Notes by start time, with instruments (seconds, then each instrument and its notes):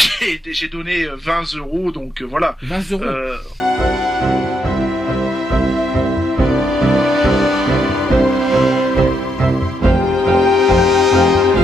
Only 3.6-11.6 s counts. Already playing: string section G3 C4 E4 C5, trumpet D4, french horn section F#4, violin section F#5, flute F#5
3.78 tuba C2, double bass section C2, cello section C3, viola section C5 E5, taiko
4.21 double bass section C2, tuba C2, cello section C3, viola section C5 E5
4.44 taiko low-mid
4.64 double bass section C2, tuba C2, cello section C3, trumpet C4, french horn section E4, viola section C5 E5, violin section E5, flute E5, taiko
5.07 tuba C2, double bass section C2, cello section C3, viola section C5 E5
5.51 tuba C2, double bass section C2, cello section C3, viola section C5 E5, taiko
5.94 double bass section C2, tuba C2, cello section C3, viola section C5 E5, taiko low-mid
6.17 taiko low-mid
6.37 double bass section C2, tuba C2, cello section C3, string section G3 E4 G4 C6, trumpet B3, viola section C4 E5, french horn section D4, violin section D5, flute D5, taiko
6.81 double bass section C2, tuba C2, cello section C3, viola section C4 E5
7.24 double bass section C2, tuba C2, cello section C3, viola section C4 E5, taiko
7.67 double bass section C2, tuba C2, cello section C3, viola section C4 E5
7.89 taiko low-mid
8.10 double bass section C2, tuba C2, cello section C3, trumpet G3, french horn section C4, violin section C5, viola section C5 E5, flute C5, taiko
8.53 double bass section C2, tuba C2, cello section C3, viola section C5 E5
8.96 double bass section C2, tuba C2, cello section C3, viola section C5 E5, taiko
9.39 double bass section C2, tuba C2, cello section C3, viola section C5 E5, taiko low-mid
9.62 taiko low-mid
9.81 tuba F1, double bass section F1, cello section F2, string section G#3 C4 F4 C5, trumpet D#4, french horn section G4, viola section C5 F5, violin section G5, flute G5, taiko
10.26 double bass section F1, tuba F1, cello section F2, viola section C5 F5
10.69 double bass section F1, tuba F1, cello section F2, viola section C5 F5, taiko
11.12 double bass section F1, tuba F1, cello section F2, viola section C5 F5
11.35 taiko low-mid
11.55 double bass section F1, tuba F1, cello section F2, trumpet C4, french horn section F4, viola section C5 F5, flute F5, violin section F5, taiko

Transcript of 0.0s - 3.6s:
j'ai, donné euh, 20 euros, donc euh, voilà, 20 euros. euh,